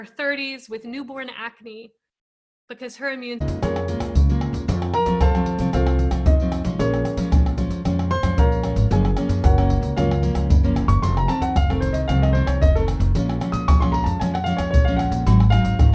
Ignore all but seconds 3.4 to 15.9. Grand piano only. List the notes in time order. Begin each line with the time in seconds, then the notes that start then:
Already playing: D#4 D#5
3.63 C#4 G#4 A#4 C#5
4.94 A#4 A#5
5.22 A4 C5 F5 A5
5.74 F4 A4 C5 F5
6.26 D#4 D#5
6.79 C#4 G#4 A#4 C#5
8.11 C5 C6
8.39 A#4 C#5 F5 A#5
8.92 G#4 G#5
9.45 F#4 A#4 C#5 F#5
9.96 F4 A#4 C#5 F5
10.88 C#6
11.02 C6
11.17 A#5
11.28 A5
11.42 F#5
11.57 F5
11.70 A4
11.80 C5
11.93 D#5
12.08 F5
12.22 D#5
12.33 C5
12.46 C#5
12.61 D#5
12.75 A4
13.52 D#6
13.68 C#6
13.80 C6
13.92 A#5
14.04 A5
14.20 G#5
14.34 F#5
14.44 F5
14.57 C#5
14.71 C#5
14.85 F5
14.96 F#5
15.50 F5